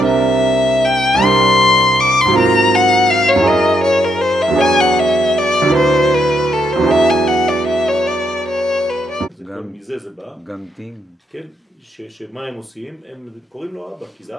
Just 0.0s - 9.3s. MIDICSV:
0, 0, Header, 1, 3, 480
1, 0, Start_track
1, 0, Tempo, 798935
1, 31, Time_signature, 6, 3, 24, 8
1, 992, Tempo, 733496
1, 2432, Tempo, 761421
1, 4352, Tempo, 791557
1, 5312, Tempo, 855920
1, 5763, End_track
2, 0, Start_track
2, 0, Title_t, "Violin"
2, 0, Program_c, 0, 40
2, 30, Note_on_c, 0, 76, 95
2, 512, Note_on_c, 0, 79, 103
2, 521, Note_off_c, 0, 76, 0
2, 743, Note_on_c, 0, 84, 104
2, 752, Note_off_c, 0, 79, 0
2, 1223, Note_on_c, 0, 86, 104
2, 1232, Note_off_c, 0, 84, 0
2, 1357, Note_on_c, 0, 84, 96
2, 1367, Note_off_c, 0, 86, 0
2, 1470, Note_off_c, 0, 84, 0
2, 1474, Note_on_c, 0, 82, 108
2, 1711, Note_on_c, 0, 78, 104
2, 1720, Note_off_c, 0, 82, 0
2, 1942, Note_on_c, 0, 77, 105
2, 1952, Note_off_c, 0, 78, 0
2, 2062, Note_on_c, 0, 73, 97
2, 2072, Note_off_c, 0, 77, 0
2, 2183, Note_on_c, 0, 75, 101
2, 2193, Note_off_c, 0, 73, 0
2, 2419, Note_off_c, 0, 75, 0
2, 2423, Note_on_c, 0, 73, 96
2, 2553, Note_on_c, 0, 70, 87
2, 2562, Note_off_c, 0, 73, 0
2, 2661, Note_on_c, 0, 72, 96
2, 2670, Note_off_c, 0, 70, 0
2, 2793, Note_on_c, 0, 76, 92
2, 2802, Note_off_c, 0, 72, 0
2, 2909, Note_on_c, 0, 80, 112
2, 2919, Note_off_c, 0, 76, 0
2, 3033, Note_on_c, 0, 78, 97
2, 3042, Note_off_c, 0, 80, 0
2, 3150, Note_on_c, 0, 76, 97
2, 3159, Note_off_c, 0, 78, 0
2, 3395, Note_on_c, 0, 74, 102
2, 3405, Note_off_c, 0, 76, 0
2, 3635, Note_off_c, 0, 74, 0
2, 3638, Note_on_c, 0, 72, 100
2, 3877, Note_on_c, 0, 71, 95
2, 3886, Note_off_c, 0, 72, 0
2, 4120, Note_on_c, 0, 69, 91
2, 4129, Note_off_c, 0, 71, 0
2, 4246, Note_on_c, 0, 72, 88
2, 4255, Note_off_c, 0, 69, 0
2, 4359, Note_on_c, 0, 76, 110
2, 4368, Note_off_c, 0, 72, 0
2, 4475, Note_on_c, 0, 80, 93
2, 4484, Note_off_c, 0, 76, 0
2, 4580, Note_on_c, 0, 78, 91
2, 4589, Note_off_c, 0, 80, 0
2, 4706, Note_on_c, 0, 74, 82
2, 4716, Note_off_c, 0, 78, 0
2, 4819, Note_off_c, 0, 74, 0
2, 4823, Note_on_c, 0, 76, 89
2, 4950, Note_on_c, 0, 73, 85
2, 4959, Note_off_c, 0, 76, 0
2, 5064, Note_on_c, 0, 74, 76
2, 5073, Note_off_c, 0, 73, 0
2, 5311, Note_off_c, 0, 74, 0
2, 5314, Note_on_c, 0, 73, 83
2, 5545, Note_on_c, 0, 71, 75
2, 5553, Note_off_c, 0, 73, 0
2, 5664, Note_off_c, 0, 71, 0
2, 5667, Note_on_c, 0, 74, 64
2, 5763, Note_off_c, 0, 74, 0
2, 5763, End_track
3, 0, Start_track
3, 0, Title_t, "Grand piano"
3, 0, Program_c, 1, 0
3, 0, Control_c, 1, 64, 127
3, 0, Note_on_c, 1, 36, 60
3, 0, Note_on_c, 1, 55, 53
3, 0, Note_on_c, 1, 60, 56
3, 0, Note_on_c, 1, 62, 54
3, 12, Note_on_c, 1, 70, 53
3, 44, Control_c, 1, 64, 0
3, 134, Control_c, 1, 64, 127
3, 677, Note_off_c, 1, 36, 0
3, 686, Note_on_c, 1, 36, 74
3, 693, Note_off_c, 1, 55, 0
3, 702, Note_on_c, 1, 55, 62
3, 707, Note_off_c, 1, 60, 0
3, 716, Note_on_c, 1, 60, 61
3, 723, Note_off_c, 1, 62, 0
3, 730, Note_off_c, 1, 70, 0
3, 734, Note_on_c, 1, 62, 56
3, 745, Note_on_c, 1, 70, 55
3, 1387, Note_on_c, 1, 44, 69
3, 1404, Note_on_c, 1, 54, 55
3, 1414, Note_off_c, 1, 36, 0
3, 1414, Note_off_c, 1, 60, 0
3, 1423, Note_off_c, 1, 55, 0
3, 1423, Note_on_c, 1, 60, 58
3, 1438, Note_on_c, 1, 65, 64
3, 1441, Note_off_c, 1, 62, 0
3, 1444, Note_off_c, 1, 70, 0
3, 1453, Note_on_c, 1, 70, 62
3, 1489, Control_c, 1, 64, 0
3, 1586, Control_c, 1, 64, 127
3, 2108, Note_on_c, 1, 42, 72
3, 2112, Note_off_c, 1, 54, 0
3, 2122, Note_off_c, 1, 44, 0
3, 2122, Note_on_c, 1, 54, 59
3, 2141, Note_off_c, 1, 60, 0
3, 2142, Note_on_c, 1, 64, 61
3, 2149, Note_off_c, 1, 65, 0
3, 2154, Note_on_c, 1, 68, 59
3, 2156, Note_off_c, 1, 70, 0
3, 2176, Note_on_c, 1, 70, 62
3, 2202, Control_c, 1, 64, 0
3, 2310, Control_c, 1, 64, 127
3, 2828, Note_on_c, 1, 40, 64
3, 2836, Note_off_c, 1, 54, 0
3, 2845, Note_on_c, 1, 54, 58
3, 2846, Note_off_c, 1, 42, 0
3, 2859, Note_on_c, 1, 62, 54
3, 2863, Note_off_c, 1, 64, 0
3, 2866, Note_off_c, 1, 68, 0
3, 2876, Note_on_c, 1, 68, 52
3, 2880, Note_off_c, 1, 70, 0
3, 2893, Note_on_c, 1, 73, 60
3, 2919, Control_c, 1, 64, 0
3, 3005, Control_c, 1, 64, 127
3, 3544, Note_on_c, 1, 38, 67
3, 3553, Note_off_c, 1, 54, 0
3, 3562, Note_on_c, 1, 54, 56
3, 3568, Note_off_c, 1, 62, 0
3, 3571, Note_off_c, 1, 40, 0
3, 3577, Note_on_c, 1, 62, 56
3, 3595, Note_on_c, 1, 64, 61
3, 3596, Note_off_c, 1, 68, 0
3, 3605, Note_off_c, 1, 73, 0
3, 3609, Note_on_c, 1, 71, 55
3, 3647, Control_c, 1, 64, 0
3, 3734, Control_c, 1, 64, 127
3, 4264, Note_on_c, 1, 40, 68
3, 4269, Note_off_c, 1, 54, 0
3, 4279, Note_on_c, 1, 54, 59
3, 4284, Note_off_c, 1, 38, 0
3, 4287, Note_off_c, 1, 62, 0
3, 4296, Note_on_c, 1, 62, 55
3, 4302, Note_off_c, 1, 64, 0
3, 4311, Note_on_c, 1, 64, 58
3, 4318, Note_off_c, 1, 71, 0
3, 4332, Note_on_c, 1, 68, 54
3, 4361, Control_c, 1, 64, 0
3, 4479, Control_c, 1, 64, 127
3, 5717, Note_on_c, 1, 42, 52
3, 5723, Note_off_c, 1, 54, 0
3, 5731, Note_off_c, 1, 40, 0
3, 5732, Note_on_c, 1, 54, 45
3, 5746, Note_off_c, 1, 62, 0
3, 5752, Note_off_c, 1, 64, 0
3, 5762, Note_off_c, 1, 68, 0
3, 5763, Note_off_c, 1, 42, 0
3, 5763, Note_off_c, 1, 54, 0
3, 5763, End_track
0, 0, End_of_file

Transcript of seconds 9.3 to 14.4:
זה גם- כל מזה זה בא, גם דין. כן, ש, שמה הם עושים? הם קוראים לו אבא, כי זה